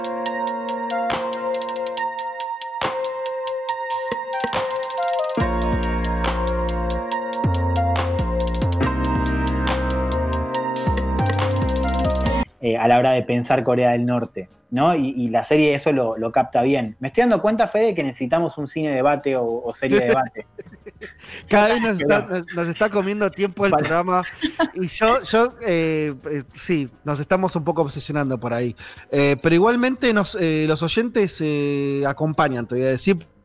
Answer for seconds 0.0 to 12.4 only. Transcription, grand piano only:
0, 0, Header, 1, 2, 480
1, 0, Start_track
1, 0, Tempo, 428571
1, 290, Time_signature, 4, 2, 24, 8
1, 13923, End_track
2, 0, Start_track
2, 0, Title_t, "Grand piano"
2, 0, Program_c, 0, 0
2, 0, Control_c, 0, 64, 127
2, 0, Note_on_c, 0, 58, 74
2, 0, Note_on_c, 0, 65, 77
2, 0, Note_on_c, 0, 72, 69
2, 0, Note_on_c, 0, 73, 94
2, 2149, Note_off_c, 0, 58, 0
2, 2160, Note_off_c, 0, 65, 0
2, 2171, Note_off_c, 0, 72, 0
2, 2181, Note_off_c, 0, 73, 0
2, 2223, Control_c, 0, 64, 0
2, 6015, Note_on_c, 0, 58, 76
2, 6038, Note_on_c, 0, 65, 75
2, 6060, Note_on_c, 0, 72, 70
2, 6081, Note_on_c, 0, 73, 91
2, 6262, Control_c, 0, 64, 127
2, 9828, Note_off_c, 0, 58, 0
2, 9839, Note_off_c, 0, 65, 0
2, 9850, Note_off_c, 0, 72, 0
2, 9860, Note_on_c, 0, 48, 83
2, 9861, Note_off_c, 0, 73, 0
2, 9882, Note_on_c, 0, 58, 78
2, 9904, Control_c, 0, 64, 0
2, 9904, Note_on_c, 0, 63, 76
2, 9926, Note_on_c, 0, 72, 92
2, 10127, Control_c, 0, 64, 127
2, 13670, Note_off_c, 0, 48, 0
2, 13681, Note_off_c, 0, 58, 0
2, 13692, Note_off_c, 0, 63, 0
2, 13703, Note_off_c, 0, 72, 0
2, 13742, Control_c, 0, 64, 0
2, 13923, End_track
0, 0, End_of_file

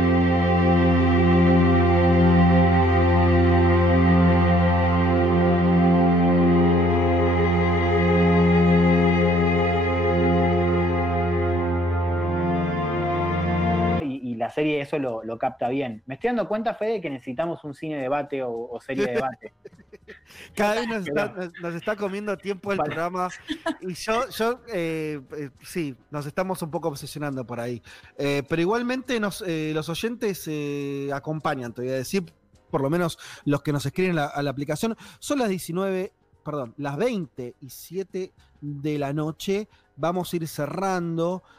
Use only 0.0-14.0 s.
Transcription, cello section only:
0, 0, Header, 1, 2, 480
1, 0, Start_track
1, 0, Key_signature, -4, "minor"
1, 0, Tempo, 500000
1, 13441, End_track
2, 0, Start_track
2, 0, Title_t, "Cello section"
2, 0, Program_c, 0, 48
2, 0, Note_on_c, 0, 53, 72
2, 0, Note_on_c, 0, 60, 77
2, 0, Note_on_c, 0, 67, 66
2, 6113, Note_on_c, 0, 68, 76
2, 6412, Note_off_c, 0, 67, 0
2, 11129, Note_off_c, 0, 68, 0
2, 11132, Note_off_c, 0, 53, 0
2, 11133, Note_off_c, 0, 60, 0
2, 11142, Note_on_c, 0, 41, 64
2, 11402, Note_on_c, 0, 51, 65
2, 11734, Note_on_c, 0, 65, 71
2, 12124, Note_on_c, 0, 58, 61
2, 13441, Note_off_c, 0, 41, 0
2, 13441, Note_off_c, 0, 51, 0
2, 13441, Note_off_c, 0, 58, 0
2, 13441, Note_off_c, 0, 65, 0
2, 13441, End_track
0, 0, End_of_file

